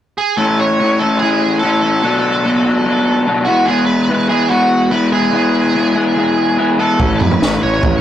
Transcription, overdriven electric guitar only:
0.37 0.99 A2 medium
0.37 0.78 E3 medium
0.37 0.80 A3 medium
0.37 0.80 C#4 medium
0.37 0.81 E4 medium
0.79 1.20 E3 medium
0.79 1.02 A3 medium
0.79 1.00 C#4 medium
0.79 0.99 E4 medium
1.01 1.21 A3 soft
1.01 1.22 C#4 medium
1.01 1.23 E4 medium
1.22 1.62 E3 medium
1.22 1.63 A3 medium
1.22 1.64 C#4 medium
1.22 1.64 E4 medium
1.63 2.02 A2 medium
1.63 2.03 E3 medium
1.63 1.84 A3 medium
1.63 1.83 C#4 medium
1.63 1.81 E4 medium
1.83 2.03 A3 medium
1.83 2.03 C#4 medium
1.83 2.02 E4 medium
2.04 2.65 B2 medium
2.04 2.44 F#3 medium
2.04 2.46 B3 medium
2.04 2.46 D4 medium
2.04 2.47 F#4 medium
2.44 2.85 F#3 medium
2.44 2.67 B3 medium
2.44 2.66 D4 medium
2.44 2.65 F#4 medium
2.65 2.86 B3 soft
2.65 2.87 D4 medium
2.65 2.88 F#4 medium
2.86 3.27 F#3 medium
2.86 3.27 B3 medium
2.86 3.27 D4 medium
2.86 3.29 F#4 medium
3.27 3.46 B2 medium
3.27 3.50 F#3 medium
3.27 3.48 B3 medium
3.27 3.47 D4 medium
3.27 3.47 F#4 medium
3.47 3.67 E3 medium
3.47 3.68 G#3 medium
3.47 3.69 B3 medium
3.47 3.70 E4 medium
3.67 4.09 E3 medium
3.67 4.10 G#3 medium
3.67 4.11 B3 medium
3.67 4.11 E4 medium
4.09 4.49 E3 medium
4.09 4.31 G#3 medium
4.09 4.30 B3 medium
4.09 4.29 E4 medium
4.29 4.50 G#3 medium
4.29 4.50 B3 medium
4.29 4.52 E4 medium
4.50 4.91 E3 medium
4.50 4.91 G#3 medium
4.50 4.92 B3 medium
4.50 4.93 E4 medium
4.91 5.32 E3 medium
4.91 5.14 G#3 medium
4.91 5.13 B3 medium
4.91 5.12 E4 loud
5.12 5.33 G#3 medium
5.12 5.33 B3 medium
5.12 5.34 E4 medium
5.32 5.74 E3 medium
5.32 5.75 G#3 medium
5.32 5.75 B3 loud
5.32 5.77 E4 medium
5.74 6.15 E3 medium
5.74 5.98 G#3 medium
5.74 5.95 B3 medium
5.74 5.95 E4 medium
5.96 6.16 G#3 medium
5.96 6.17 B3 medium
5.96 6.17 E4 medium
6.16 6.56 E3 medium
6.16 6.57 G#3 medium
6.16 6.58 B3 medium
6.16 6.58 E4 medium
6.58 6.98 E3 medium
6.58 6.79 G#3 medium
6.58 6.78 B3 medium
6.58 6.77 E4 medium
6.78 6.99 G#3 medium
6.78 6.99 B3 medium
6.78 6.98 E4 medium
6.98 7.61 A2 medium
6.98 7.39 E3 medium
6.98 7.41 A3 medium
6.98 7.41 C#4 medium
6.98 7.42 E4 medium
7.40 7.81 E3 medium
7.40 7.63 A3 medium
7.40 7.62 C#4 medium
7.40 7.60 E4 medium
7.61 7.82 A3 soft
7.61 7.83 C#4 medium
7.61 7.83 E4 medium
7.82 8.01 E3 medium
7.82 8.01 A3 medium
7.82 8.01 C#4 medium
7.82 8.01 E4 medium

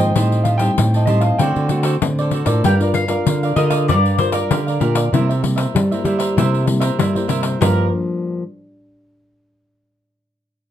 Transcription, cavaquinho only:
0.00 0.14 G#4 medium
0.00 0.14 C5 medium
0.00 0.13 D#5 medium
0.16 0.45 G4 medium
0.16 0.45 C5 medium
0.16 0.46 D#5 medium
0.16 0.47 A5 medium
0.46 0.59 G4 soft
0.46 0.60 C5 soft
0.46 0.60 D#5 medium
0.46 0.60 A5 soft
0.60 0.70 G4 medium
0.60 0.71 C5 medium
0.60 0.71 D#5 medium
0.60 0.71 A5 medium
0.95 1.07 C5 soft
0.95 1.08 D#5 soft
0.95 1.08 A5 soft
1.08 1.23 G4 medium
1.08 1.23 C5 medium
1.08 1.22 D#5 medium
1.08 1.21 A5 medium
1.22 1.39 C5 soft
1.22 1.38 D#5 soft
1.22 1.38 A5 soft
1.40 1.68 F#4 medium
1.40 1.69 A4 medium
1.40 1.70 C5 medium
1.40 1.71 D5 medium
1.69 1.83 F#4 soft
1.69 1.84 A4 medium
1.69 1.84 C5 medium
1.69 1.84 D5 medium
1.84 1.95 F#4 medium
1.84 1.95 A4 medium
1.84 1.95 C5 medium
1.84 1.95 D5 medium
2.19 2.32 A4 soft
2.19 2.33 C5 soft
2.19 2.33 D5 soft
2.32 2.47 F#4 soft
2.32 2.48 A4 soft
2.32 2.47 C5 medium
2.32 2.45 D5 soft
2.47 2.63 A4 medium
2.47 2.63 C5 medium
2.47 2.62 D5 medium
2.65 2.79 G4 medium
2.65 2.80 A#4 medium
2.65 2.80 D5 medium
2.65 2.80 F5 medium
2.81 2.94 A#4 soft
2.81 2.94 D5 soft
2.81 2.95 F5 soft
2.95 muted cavaquinho stroke soft
3.09 3.41 A#4 soft
3.09 3.40 D5 soft
3.09 3.40 F5 medium
3.43 3.56 A#4 soft
3.43 3.56 D5 soft
3.43 3.57 F5 soft
3.56 3.71 G4 soft
3.56 3.71 A#4 medium
3.56 3.70 D5 soft
3.56 3.69 F5 medium
3.70 3.87 A#4 soft
3.70 3.87 D5 medium
3.70 3.86 F5 medium
3.89 4.18 G4 medium
3.89 4.18 A#4 medium
3.89 4.18 D5 medium
3.89 4.19 F5 medium
4.19 muted cavaquinho stroke soft
4.32 4.49 A#4 medium
4.32 4.49 D5 medium
4.32 4.48 F5 medium
4.51 4.65 G4 soft
4.51 4.66 A#4 soft
4.51 4.66 D5 medium
4.51 4.66 F5 medium
4.67 4.80 A#4 soft
4.67 4.81 D5 soft
4.67 4.81 F5 soft
4.80 4.95 G4 medium
4.80 4.96 A#4 medium
4.80 4.95 D5 medium
4.80 4.94 F5 medium
4.95 5.12 A#4 soft
4.95 5.11 D5 soft
4.95 5.11 F5 soft
5.13 5.27 E4 medium
5.13 5.28 A#4 medium
5.13 5.28 C5 medium
5.13 5.28 E5 medium
5.29 5.42 A#4 soft
5.29 5.42 C5 soft
5.29 5.43 E5 medium
5.43 muted cavaquinho stroke soft
5.56 5.89 A#4 soft
5.56 5.88 C5 medium
5.56 5.88 E5 medium
5.91 6.04 A#4 soft
5.91 6.05 C5 soft
5.91 6.05 E5 soft
6.05 6.20 E4 soft
6.05 6.20 A#4 medium
6.05 6.18 C5 medium
6.05 6.17 E5 medium
6.19 6.36 A#4 medium
6.19 6.35 C5 medium
6.19 6.34 E5 medium
6.37 6.65 E4 medium
6.37 6.65 A#4 medium
6.37 6.66 C5 medium
6.37 6.66 E5 medium
6.66 muted cavaquinho stroke soft
6.80 6.97 A#4 medium
6.80 6.97 C5 medium
6.80 6.96 E5 medium
6.99 7.13 E4 medium
6.99 7.14 A#4 medium
6.99 7.14 C5 medium
6.99 7.14 E5 medium
7.15 7.28 A#4 soft
7.15 7.29 C5 soft
7.15 7.29 E5 medium
7.28 7.43 E4 medium
7.28 7.44 A#4 medium
7.28 7.43 C5 medium
7.28 7.41 E5 medium
7.43 7.60 A#4 soft
7.43 7.59 C5 soft
7.43 7.58 E5 medium
7.61 7.86 G4 medium
7.61 7.86 A#4 medium
7.61 7.87 D5 medium
7.61 7.87 F5 medium

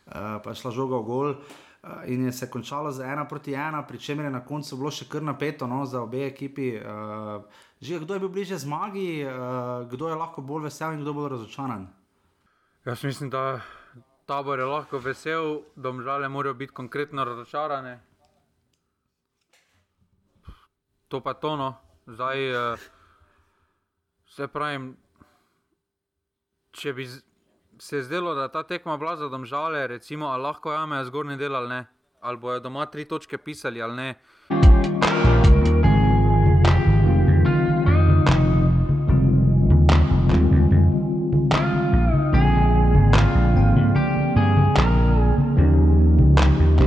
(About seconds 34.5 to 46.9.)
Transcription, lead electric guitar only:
35.02 35.80 A#4 loud
35.84 36.64 G#4 loud
36.65 37.49 G4 medium
37.46 37.86 F4 medium
37.86 38.64 D#4 medium
41.54 42.14 F4 medium
42.14 42.37 D#4 medium
42.34 43.17 G#4 medium
43.15 43.98 F4 medium
43.96 44.33 G4 medium
44.37 44.76 G#4 medium
44.77 45.21 A#4 medium
45.21 45.34 G#4 medium

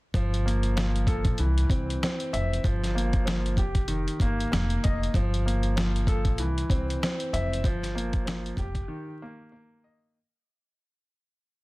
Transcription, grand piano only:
0.15 0.75 F3 loud
0.46 1.39 A#3 medium
0.76 1.39 F3 medium
1.08 1.39 A4 medium
1.39 2.64 E3 medium
1.70 2.02 C4 medium
2.04 2.65 C4 medium
2.33 2.64 E5 medium
2.64 3.24 F3 loud
2.95 3.58 A#3 medium
3.25 3.57 F3 medium
3.58 4.83 G4 medium
3.88 5.13 D#3 medium
4.22 4.50 A#3 medium
4.52 5.14 A#3 medium
4.84 5.15 D#5 medium
5.15 5.75 F3 loud
5.46 6.39 A#3 medium
5.77 6.39 F3 medium
6.08 6.39 A4 medium
6.39 7.64 E3 medium
6.70 7.02 C4 medium
7.04 7.65 C4 medium
7.33 7.64 E5 medium
7.65 8.24 F3 medium
7.95 8.58 A#3 medium
8.26 8.57 F3 medium
8.58 9.83 G4 medium
8.88 10.14 D#3 medium
9.22 9.50 A#3 medium
9.52 10.14 A#3 medium
9.84 10.15 D#5 medium

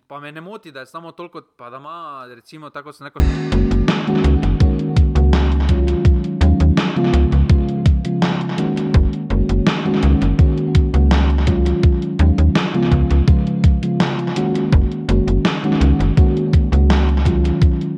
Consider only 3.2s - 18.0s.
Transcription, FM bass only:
3.52 3.64 F#1 loud
3.71 3.82 F#1 medium
4.24 4.36 C#2 medium
4.43 4.54 F#1 medium
5.15 5.95 C#2 medium
6.41 6.53 D#2 loud
6.60 6.71 D#2 medium
7.13 7.25 C#2 medium
7.32 7.43 C#2 medium
8.94 9.06 F#1 loud
9.30 9.42 F#1 loud
9.50 9.60 F#1 medium
10.03 10.15 C#2 medium
10.22 10.33 F#1 medium
10.94 11.73 C#2 medium
12.19 12.31 D#2 loud
12.38 12.49 D#2 medium
12.92 13.04 C#2 medium
13.11 13.22 C#2 medium
14.72 14.84 F#1 loud
15.09 15.21 F#1 loud
15.27 15.38 F#1 medium
15.81 15.93 C#2 medium
16.00 16.11 F#1 medium
16.72 17.51 C#2 medium

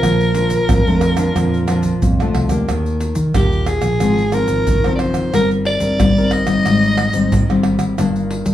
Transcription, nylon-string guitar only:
0.00 0.67 A#2 medium
0.00 0.30 F3 medium
0.00 0.30 D4 medium
0.35 0.80 F3 medium
0.35 0.81 D4 medium
0.70 1.33 F2 medium
0.87 1.15 F3 medium
0.87 1.15 A3 medium
0.87 1.15 D4 medium
1.17 1.63 F3 medium
1.17 1.63 D4 medium
1.37 2.00 A#2 medium
1.69 2.00 F3 medium
1.69 2.01 D4 medium
2.03 2.66 F2 medium
2.21 2.48 F3 medium
2.21 2.48 A3 medium
2.21 2.48 D4 medium
2.51 2.96 A#3 medium
2.51 2.96 D4 medium
2.51 2.96 G4 medium
2.70 3.32 D#3 medium
3.36 3.99 A#2 medium
3.36 3.78 A#3 soft
3.36 3.79 D4 soft
3.36 3.79 G4 medium
4.02 4.65 G#2 medium
4.02 4.21 F3 soft
4.02 4.21 C4 soft
4.02 4.22 D#4 medium
4.33 4.78 F3 medium
4.33 4.79 C4 medium
4.33 4.79 D#4 medium
4.68 5.31 D#3 medium
4.85 5.29 F3 medium
4.85 5.29 C4 medium
4.85 5.30 D#4 medium
5.34 5.97 G3 medium
5.34 5.78 C4 medium
5.34 5.78 D#4 medium
5.34 5.79 A#4 medium
5.81 6.10 C4 soft
5.81 6.10 D#4 soft
5.81 6.11 A#4 medium
6.00 6.46 G3 medium
6.18 6.45 C4 medium
6.18 6.45 D#4 medium
6.18 6.45 A#4 medium
6.47 7.09 G3 medium
6.47 7.10 C4 medium
6.47 7.10 D#4 medium
6.66 7.29 G#2 medium
7.13 7.43 G3 medium
7.13 7.43 C4 medium
7.13 7.43 D#4 medium
7.33 7.96 D#3 medium
7.50 7.94 G3 medium
7.50 7.94 C4 medium
7.50 7.95 D#4 medium
7.99 8.54 G2 medium
7.99 8.54 D#3 medium
7.99 8.54 A#3 medium
7.99 8.54 D4 medium

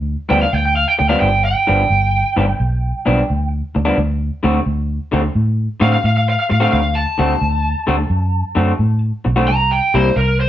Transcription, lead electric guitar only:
0.30 0.41 G5 medium
0.42 0.50 F5 medium
0.54 0.64 G5 medium
0.65 0.74 G5 medium
0.76 0.88 F5 medium
0.88 0.92 G5 medium
0.99 1.09 G5 medium
1.09 1.18 F5 medium
1.20 1.43 G5 medium
1.45 3.48 G5 medium
5.82 5.92 F5 loud
5.93 6.02 F5 medium
6.06 6.16 F5 medium
6.17 6.26 F5 medium
6.30 6.39 F5 loud
6.40 6.44 F5 medium
6.51 6.61 F5 medium
6.62 6.71 F5 medium
6.72 6.95 F5 medium
6.95 8.98 A5 medium
9.48 9.70 A#5 loud
9.71 9.94 G5 medium
9.95 10.17 C5 loud
10.17 10.39 A#4 medium
10.40 10.48 C5 medium

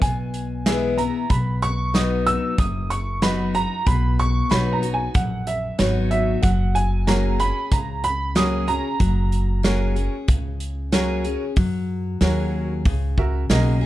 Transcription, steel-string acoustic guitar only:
0.02 1.24 B2 medium
0.66 0.97 E3 medium
0.66 0.97 G#3 medium
0.66 0.97 B3 medium
0.66 0.96 E4 loud
0.98 1.29 B3 soft
0.98 1.29 E4 soft
1.30 2.52 B2 medium
1.94 2.55 F#3 medium
1.94 2.56 B3 medium
1.94 2.56 D#4 medium
1.94 2.56 F#4 medium
2.58 3.80 F#2 medium
3.22 3.53 F#3 medium
3.22 3.54 B3 medium
3.22 3.54 D#4 medium
3.22 3.53 F#4 loud
3.54 3.86 D#4 soft
3.54 3.85 F#4 soft
3.86 5.09 B2 medium
4.50 4.81 F#3 medium
4.50 4.82 B3 medium
4.50 4.82 D#4 medium
4.50 4.81 F#4 medium
4.82 5.14 D#4 soft
4.82 5.13 F#4 medium
5.14 6.37 F#2 medium
5.79 6.40 F#3 medium
5.79 6.40 B3 medium
5.79 6.41 D#4 medium
5.79 6.41 F#4 loud
6.43 7.06 F#3 loud
7.07 7.38 F#3 medium
7.07 7.39 A#3 medium
7.07 7.39 C#4 medium
7.07 7.38 G#4 medium
7.40 7.71 C#4 soft
7.40 7.70 G#4 medium
7.72 8.94 C#3 medium
8.35 8.66 F#3 loud
8.35 8.67 A#3 medium
8.35 8.67 C#4 medium
8.35 8.66 G#4 medium
8.67 9.00 C#4 soft
8.67 8.99 G#4 medium
9.00 9.62 F#3 medium
9.63 9.95 F#3 medium
9.63 9.95 A#3 medium
9.63 9.96 C#4 medium
9.63 9.95 G#4 medium
9.96 10.28 C#4 soft
9.96 10.27 G#4 medium
10.28 11.50 C#3 medium
10.92 11.23 F#3 medium
10.92 11.24 A#3 medium
10.92 11.24 C#4 loud
10.92 11.23 G#4 loud
11.24 11.56 C#4 soft
11.24 11.55 G#4 medium
11.57 12.19 F#3 medium
12.21 12.82 F#3 medium
12.21 12.82 A#3 medium
12.21 12.83 C#4 medium
12.21 12.83 G#4 medium
12.85 13.86 C#3 medium
13.49 13.80 F#3 medium
13.49 13.81 A#3 medium
13.49 13.81 C#4 loud
13.49 13.80 G#4 loud
13.81 13.86 G#4 medium

